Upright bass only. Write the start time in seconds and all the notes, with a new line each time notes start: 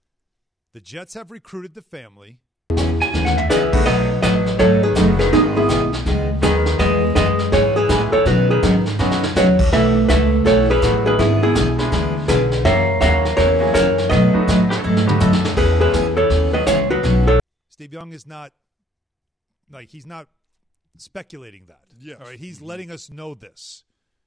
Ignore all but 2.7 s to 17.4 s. Already playing: E2
3.14 D#2
3.50 C#2
3.86 B1
4.23 A1
4.59 G#1
4.96 F#1
5.33 G#1
5.69 B1
6.06 C#2
6.42 D#2
6.79 E2
7.16 F#2
7.52 G#2
7.89 A2
8.12 muted upright bass stroke
8.25 B2
8.63 G#2
8.99 F#2
9.35 D#2
9.72 B1
10.09 C#2
10.45 B1
10.82 A1
11.19 G#1
11.55 B1
11.92 D2
12.28 B1
12.65 F#2
13.01 D#2
13.38 E2
13.74 F#2
14.11 B2
14.34 muted upright bass stroke
14.48 A2
14.84 G#2
15.20 F#2
15.56 E2
15.93 E2
16.30 D#2
16.66 C#2
17.03 B1